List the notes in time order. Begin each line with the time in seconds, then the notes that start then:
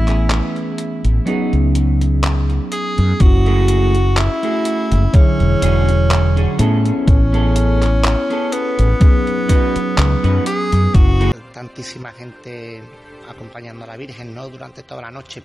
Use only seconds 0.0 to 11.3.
Already playing: A1 E3 A3 B3 C#4 E4 G#4
0.07 B3 C#4 G#4, clap, closed hi-hat
0.30 clap, closed hi-hat
0.56 closed hi-hat
0.78 closed hi-hat
1.05 A1, closed hi-hat
1.25 F#3 B3 C#4 D#4 F#4 G#4, closed hi-hat
1.53 C#2, closed hi-hat
1.75 muted clean electric guitar stroke, closed hi-hat
2.01 closed hi-hat
2.24 clap, closed hi-hat
2.49 muted clean electric guitar stroke, closed hi-hat
2.71 G#4, muted clean electric guitar stroke, closed hi-hat
2.98 F#2, closed hi-hat
3.20 F#1 C#4 E4 F#4, kick, closed hi-hat
3.46 A3 E4 F#4 G#4, closed hi-hat
3.68 closed hi-hat
3.95 closed hi-hat
4.17 E4, clap, closed hi-hat
4.43 A3 E4 F#4 G#4, closed hi-hat
4.65 closed hi-hat
4.92 F#1, closed hi-hat
5.13 D3 F#3 C#4 E4 G#4 C#5, muted fretless electric bass stroke, kick, closed hi-hat
5.40 E1, closed hi-hat
5.61 E1 C#4 D4 F#4 G#4, closed hi-hat
5.89 closed hi-hat
6.10 muted clean electric guitar stroke, clap, closed hi-hat
6.36 C#4 D4 F#4 G#4, closed hi-hat
6.58 A2 B3 C#4 E4 G#4 A4, closed hi-hat
6.86 closed hi-hat
7.08 A1 C#4, kick, closed hi-hat
7.33 B3 C#4 G#4 A4, closed hi-hat
7.56 closed hi-hat
7.82 clap, closed hi-hat
8.04 clap, closed hi-hat
8.30 B3 C#4 G#4 A4, closed hi-hat
8.52 B3, closed hi-hat
8.79 A1, closed hi-hat
9.00 F#3 B3 C#4 D#4 G#4, kick, closed hi-hat
9.27 closed hi-hat
9.48 C#4 D#4 F#4 B4, kick, closed hi-hat
9.76 muted fretless electric bass stroke, closed hi-hat
9.97 C#2, muted clean electric guitar stroke, clap, closed hi-hat
10.23 F#2 C#4 D#4 F#4 B4, closed hi-hat
10.46 G#4, closed hi-hat
10.72 F#2, muted clean electric guitar stroke, closed hi-hat
10.94 F#1 C#4 E4 F#4, kick, closed hi-hat
11.20 A3 E4 F#4 G#4, closed hi-hat